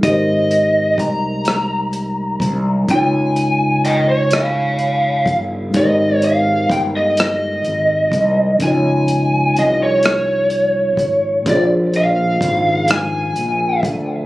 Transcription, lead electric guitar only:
X:1
M:6/8
L:1/16
Q:3/8=42
K:Ab
V:1 name="Lead electric guitar"
e4 b8 | a4 [eg] d f4 z2 | e2 f2 g e e6 | a4 e d6- d |
=d2 f4 a4 z2 |]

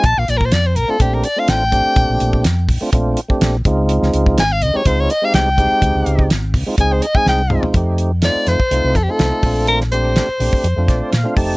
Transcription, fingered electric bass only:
X:1
M:4/4
L:1/16
Q:"Swing 16ths" 1/4=125
K:Bb
V:1 name="Fingered electric bass" clef=bass
B,,, B,,, B,,,2 F,,2 B,,, z B,,,2 z2 A,,,3 z | B,,, B,,, B,,,2 F,,2 B,,, z B,,,2 z2 B,,,2 _D,,2- | _D,, D,, D,,2 _A,,,2 D,, z D,,2 z2 C,,3 z | _D,, D,, D,,2 _A,,,2 D,, z D,,2 z2 C,,3 z |
F,,4- F,, z F,, z C,, C,, F,, z C,, z B,,,2- | B,,,4- B,,, z B,,, z F,, F,, B,,, z B,, z F,,,2 |]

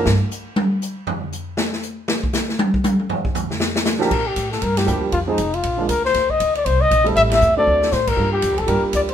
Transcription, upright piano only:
X:1
M:4/4
L:1/8
Q:"Swing" 1/4=236
K:Bb
V:1 name="Upright piano"
z8 | z8 | z8 | z6 z [F,B,DG] |
z6 [F,G,B,DG]2 | z [F,_A,CE_A] z3 [F,A,B,DF] z2 | z6 z [G,A,C=EA]- | [G,A,C=EA]2 z [_G,A,CDA]3 z2 |
[G,B,DFB]3 z [G,B,DFG]3 z |]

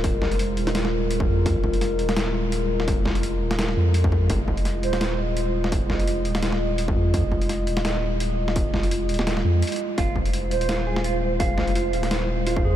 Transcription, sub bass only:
X:1
M:4/4
L:1/16
Q:"Swing 16ths" 1/4=169
K:Fm
V:1 name="Sub bass" clef=bass
E,,, F,,,4- F,,, E,,,8 F,,2- | F,, F,,,4- F,,, E,,,8- E,,,2- | E,,, F,,,4- F,,, E,,,4 F,,6 | F,,,6 E,,,8- E,,,2- |
E,,, F,,,4- F,,, E,,,8 F,,2- | F,, F,,,4- F,,, E,,,8- E,,,2- | E,,, F,,,4- F,,, E,,,4 F,,2 z4 | F,,,6 E,,,8- E,,,2- |
E,,, F,,,4- F,,, E,,,8 F,,2 |]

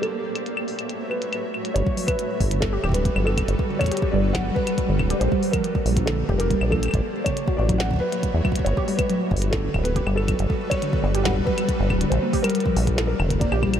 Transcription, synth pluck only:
X:1
M:4/4
L:1/16
Q:1/4=139
K:Glyd
V:1 name="Synth pluck" clef=bass
z16 | G, z F, z4 D, z G G G, z F, z2 | z2 D, z G G G, z F, z4 D, z G | G G, z =F, z4 D, z G G G, z F, z |
z3 C, z F F F, z F, z F, z2 F, z | B, G G, z F, z4 D, z B, G G, z F, | z4 D, z B, G G, z F, z4 D, | z _B, G G, z =F, z4 D, z B, G G, z |]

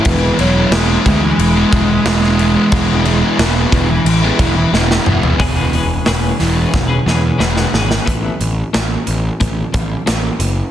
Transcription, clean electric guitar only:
X:1
M:4/4
L:1/16
Q:1/4=90
K:Emix
V:1 name="Clean electric guitar"
z16 | z16 | [E,G,CGB] [CGB] [G,CGB]2 [E,G,CGB]3 [CGB]2 [CGB] [G,CGB]2 [E,G,CGB] [CGB] [G,CGB] [GB] | [A,B,E]2 [A,B,]2 [A,B,]2 [A,B,]2 [A,B,]2 [A,B,]2 [A,B,]2 [A,B,]2 |]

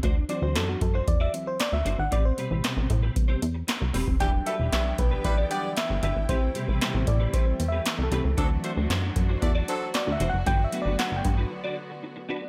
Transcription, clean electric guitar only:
X:1
M:4/4
L:1/16
Q:1/4=115
K:Ador
V:1 name="Clean electric guitar"
[DFc]2 [DFc] [DFc] [DFc]2 z [DFc] z [DFd]2 z3 [DFc]2 | [CGB]2 [CGB] [CGB] [CGB]2 z [CGB] z [CGc]2 z3 [CGB]2 | [DGB]2 [DGB] [DGB] [DGB]2 z [DGB] z [DGd]2 z3 [DGB]2 | [CGB]2 [CGB] [CGB] [CGB]2 z [CGB] [CGB]2 z [CGB] z2 [CGB]2 |
[DFc]2 [DFc] [DFc] [DFc]2 z [DFc] z [DFd] [DFc] z3 [DFc]2 | [DFB]2 [DFB] [DFB] [DFB]2 z [DFB] z [DFd]2 z3 [DFB]2 |]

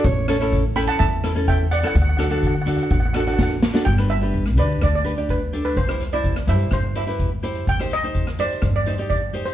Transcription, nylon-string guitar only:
X:1
M:4/4
L:1/16
Q:1/4=126
K:G
V:1 name="Nylon-string guitar"
z2 [^CEA] [CEA]2 z [CEA]2 z2 [CEA] [CEA]2 z2 [CEA] | z2 [DFA] [DFA]2 z [DFA]2 z2 [DFA] [DFA]2 z2 [DFA] | z [DGB] z [DGB]2 z [DGB]2 z2 [DGB] [DGd]2 z [DGA]2 | z [EGc] z [EGc]2 z [EGc]2 z2 [EGc] [EGB]2 z [EGc]2 |
z [_EGc] z [EGc]2 z [EGc]2 z2 [EGc] [EGd]2 z [EGc]2 |]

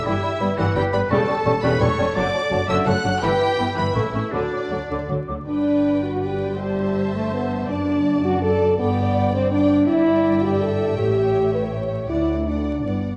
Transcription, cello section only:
X:1
M:3/4
L:1/8
Q:1/4=163
K:D
V:1 name="Cello section" clef=bass
G,, z G,, G,, G,, G,, | E,, z E,, E,, E,, E,, | F,, z F,, F,, F,, F,, | G,, z G,, G,, A,, A,, |
D, z D, D, D, D, | [K:G] G,,6- | G,,6 | F,,6 |
G,,6 | [K:D] G,,6 | A,,6 | D,,4 G,,2 |]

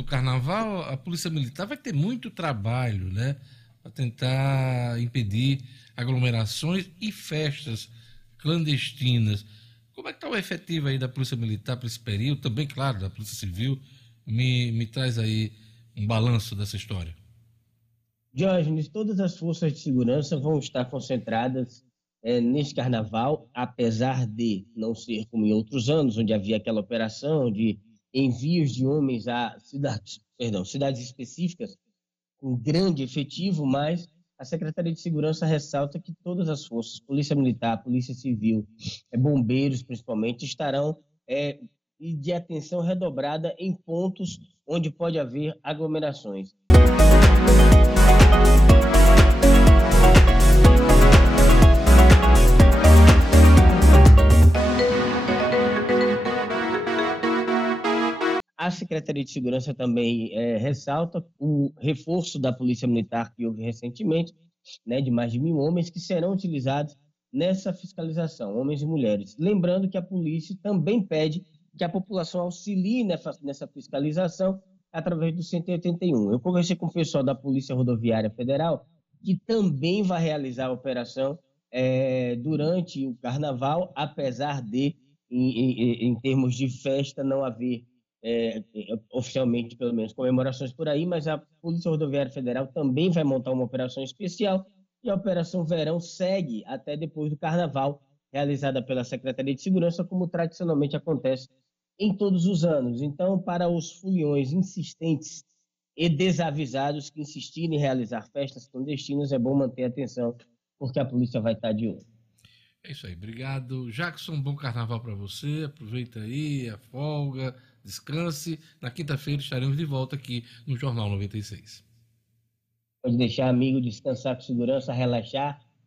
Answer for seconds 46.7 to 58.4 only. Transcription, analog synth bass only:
X:1
M:4/4
L:1/8
Q:1/4=123
K:G#m
V:1 name="Analog synth bass" clef=bass
D,, G,,,2 G,,,2 F,,,2 G,,,- | G,,, F,,,2 F,,,2 E,,,2 F,,,- | F,,, E,,,2 E,,,2 B,,,2 E,,,- | E,,, D,,2 D,,2 C,,2 D,, |
z8 | z8 |]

